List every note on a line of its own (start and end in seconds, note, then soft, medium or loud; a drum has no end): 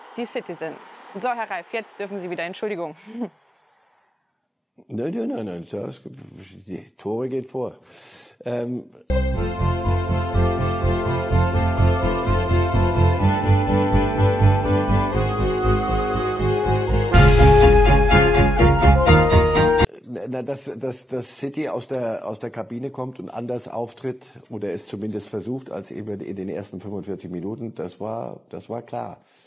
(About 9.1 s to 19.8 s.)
9.10 9.31 C2 soft
9.10 9.37 C5 soft
9.10 9.20 C5 soft
9.10 9.22 C5 soft
9.35 9.45 F1 soft
9.35 9.44 F2 soft
9.35 13.16 C3 soft
9.35 13.16 A3 soft
9.35 13.18 C4 soft
9.35 9.60 F4 soft
9.35 9.58 A4 soft
9.35 9.47 A4 soft
9.35 13.17 A4 soft
9.35 9.61 C5 soft
9.35 13.17 F5 soft
9.35 10.30 C6 soft
9.60 9.69 F1 soft
9.60 9.68 F2 soft
9.60 9.84 F4 soft
9.60 9.83 A4 soft
9.60 9.71 C5 soft
9.60 9.85 C5 soft
9.84 9.94 F1 soft
9.84 9.93 F2 soft
9.84 10.08 F4 soft
9.84 10.05 A4 soft
9.84 9.95 B4 soft
9.84 10.09 C5 soft
10.06 10.18 F1 soft
10.06 10.18 F2 soft
10.06 10.33 F4 soft
10.06 10.32 A4 soft
10.06 10.36 A4 soft
10.10 10.32 C5 soft
10.33 10.42 F1 soft
10.33 10.42 F2 soft
10.33 10.57 F4 soft
10.33 11.30 G4 soft
10.33 10.56 A4 soft
10.33 10.57 C5 soft
10.33 10.82 D6 soft
10.57 10.67 F1 soft
10.57 10.66 F2 soft
10.57 10.82 F4 soft
10.57 10.82 A4 soft
10.57 10.81 C5 soft
10.82 10.92 F1 soft
10.82 10.90 F2 soft
10.82 11.06 F4 soft
10.82 11.03 A4 soft
10.82 11.06 C5 soft
10.82 11.07 C6 soft
11.04 11.16 F1 soft
11.04 11.14 F2 soft
11.04 11.29 F4 soft
11.04 11.29 A4 soft
11.04 11.30 C5 soft
11.04 11.30 B5 soft
11.30 11.40 F1 soft
11.30 11.39 F2 soft
11.30 11.52 F4 soft
11.30 11.55 F4 soft
11.30 11.53 A4 soft
11.30 11.53 C5 soft
11.30 11.78 A5 soft
11.54 11.64 F1 soft
11.54 11.62 F2 soft
11.54 11.76 F4 soft
11.54 11.80 G4 soft
11.54 11.76 A4 soft
11.54 11.77 C5 soft
11.77 11.87 F1 soft
11.77 11.86 F2 soft
11.77 12.00 F4 soft
11.77 12.00 A4 soft
11.77 12.03 A4 soft
11.77 11.99 C5 soft
11.77 12.26 D6 soft
12.01 12.11 F1 soft
12.01 12.11 F2 soft
12.01 12.25 F4 soft
12.01 12.25 A4 soft
12.01 12.28 B4 soft
12.01 12.23 C5 soft
12.23 12.33 F2 soft
12.23 12.48 F4 soft
12.23 12.48 A4 soft
12.23 12.46 C5 soft
12.23 12.74 C5 soft
12.23 12.72 C6 soft
12.28 12.36 F1 soft
12.47 12.57 F2 soft
12.47 12.71 F4 soft
12.47 12.71 A4 soft
12.47 12.70 C5 soft
12.52 12.60 F1 soft
12.71 12.83 F1 soft
12.71 12.81 F2 soft
12.71 12.96 F4 soft
12.71 12.95 A4 soft
12.71 13.25 B4 soft
12.71 12.94 C5 soft
12.71 13.83 A5 medium
12.95 13.05 F1 soft
12.95 13.04 F2 soft
12.95 13.21 F4 soft
12.95 13.19 A4 soft
12.95 13.20 C5 soft
13.17 13.28 G2 soft
13.17 15.10 D3 soft
13.17 15.09 A3 medium
13.17 15.14 B3 soft
13.17 13.42 D4 soft
13.17 15.10 G4 soft
13.17 13.42 A4 soft
13.17 13.42 B4 soft
13.17 15.10 G5 soft
13.22 13.30 G1 medium
13.22 14.67 A4 soft
13.43 13.53 G1 soft
13.43 13.51 G2 soft
13.43 13.67 D4 soft
13.43 13.64 A4 soft
13.43 13.66 B4 soft
13.65 13.77 G1 soft
13.65 13.76 G2 soft
13.65 13.90 D4 soft
13.65 13.87 A4 soft
13.65 13.91 B4 soft
13.88 13.99 G2 soft
13.88 14.14 D4 soft
13.88 14.13 A4 soft
13.92 14.02 G1 soft
13.92 14.15 B4 soft
14.14 14.25 G1 soft
14.14 14.24 G2 soft
14.14 14.37 D4 soft
14.14 14.38 A4 soft
14.14 14.39 B4 soft
14.14 14.63 A5 soft
14.38 14.49 G1 soft
14.38 14.47 G2 soft
14.38 14.61 D4 soft
14.38 14.62 A4 soft
14.38 14.62 B4 soft
14.63 14.74 G1 soft
14.63 14.72 G2 soft
14.63 14.87 D4 soft
14.63 15.15 G4 soft
14.63 14.87 A4 soft
14.63 14.86 B4 soft
14.63 15.15 B5 soft
14.88 14.97 G1 soft
14.88 14.97 G2 soft
14.88 15.14 D4 soft
14.88 15.14 A4 soft
14.88 15.13 B4 soft
15.12 15.23 G#1 soft
15.12 15.21 G#2 soft
15.12 16.89 D#3 soft
15.12 16.89 G#3 soft
15.12 16.21 C4 soft
15.12 15.38 F#4 soft
15.12 16.87 F#4 soft
15.12 16.21 G#4 soft
15.12 15.39 G#4 soft
15.12 15.37 C5 soft
15.12 16.85 F#5 soft
15.12 16.40 D#6 soft
15.38 15.48 G#1 soft
15.38 15.47 G#2 soft
15.38 15.62 F#4 soft
15.38 15.64 G#4 soft
15.38 15.60 C5 soft
15.62 15.73 G#1 soft
15.62 15.72 G#2 soft
15.62 15.87 F#4 soft
15.62 15.87 G#4 soft
15.62 15.85 C5 soft
15.87 15.98 G#1 soft
15.87 15.96 G#2 soft
15.87 16.12 F#4 soft
15.87 16.14 G#4 soft
15.87 16.12 C5 soft
16.13 16.23 G#1 soft
16.13 16.22 G#2 soft
16.13 16.37 F#4 soft
16.13 16.39 G#4 soft
16.13 16.37 C5 soft
16.38 16.49 G#1 soft
16.38 16.47 G#2 soft
16.38 16.61 F#4 soft
16.38 16.85 G#4 medium
16.38 16.63 G#4 soft
16.38 16.62 C5 soft
16.38 16.86 G#5 medium
16.63 16.74 G#1 soft
16.63 16.73 G#2 soft
16.63 16.87 F#4 soft
16.63 16.89 G#4 soft
16.63 16.88 C5 soft
16.87 16.98 G#1 soft
16.87 16.99 G#2 soft
16.87 17.13 F#4 soft
16.87 17.13 A#4 medium
16.87 17.14 C5 soft
16.87 17.13 A#5 medium
16.92 17.15 G#4 soft
17.11 17.23 C#2 medium
17.11 17.29 F3 medium
17.11 17.20 F4 medium
17.11 17.30 F4 medium
17.11 18.10 G#4 loud
17.11 17.31 F5 medium
17.11 17.22 F5 medium
17.11 18.08 G#5 loud
17.11 18.59 G#5 loud
17.11 concert bass drum medium
17.11 crash medium
17.16 17.24 C#3 medium
17.16 17.25 F5 medium
17.38 17.47 C#2 medium
17.38 17.48 C#3 medium
17.38 17.46 F4 medium
17.38 17.46 F5 medium
17.60 17.72 C#2 medium
17.60 17.71 C#3 medium
17.60 17.71 F4 medium
17.60 17.68 F5 medium
17.85 17.96 C#2 medium
17.85 17.95 C#3 medium
17.85 17.95 F4 medium
17.85 17.93 F5 medium
17.85 17.94 F5 medium
18.09 18.20 C#2 medium
18.09 18.20 C#3 medium
18.09 18.29 F3 medium
18.09 18.19 F4 medium
18.09 18.29 F4 medium
18.09 18.59 G#4 loud
18.09 18.17 F5 medium
18.09 18.18 F5 medium
18.09 18.28 F5 medium
18.09 18.58 G#5 medium
18.34 18.46 C#2 medium
18.34 18.44 C#3 medium
18.34 18.44 F4 medium
18.34 18.42 F5 medium
18.57 18.67 C#3 medium
18.57 18.67 F4 medium
18.57 18.70 A#4 loud
18.57 18.65 F5 medium
18.57 19.07 F5 medium
18.57 18.67 F5 medium
18.57 18.84 A#5 loud
18.61 18.69 C#2 medium
18.80 18.91 C#3 medium
18.80 18.90 F4 medium
18.80 18.95 G#4 loud
18.80 18.88 F5 medium
18.80 18.90 F5 medium
18.85 18.93 C#2 medium
18.85 18.96 G#5 medium
18.95 19.07 C5 loud
18.95 19.08 C6 medium
19.06 19.17 D#2 loud
19.06 19.15 D#3 medium
19.06 19.25 F3 medium
19.06 19.15 F4 medium
19.06 19.25 F4 medium
19.06 19.85 A#4 loud
19.06 19.58 D#5 medium
19.06 19.14 F5 medium
19.06 19.24 F5 medium
19.06 19.14 A#5 medium
19.06 19.85 A#5 loud
19.30 19.41 D#2 medium
19.30 19.40 D#3 medium
19.30 19.39 F4 medium
19.30 19.39 F5 medium
19.30 19.38 A#5 medium
19.55 19.66 D#2 medium
19.55 19.64 D#3 medium
19.55 19.64 F4 medium
19.55 19.63 F5 medium
19.55 19.85 G5 medium
19.55 19.63 A#5 medium
19.78 19.85 D#3 medium
19.78 19.85 F4 medium
19.78 19.85 F5 medium
19.78 19.85 A#5 medium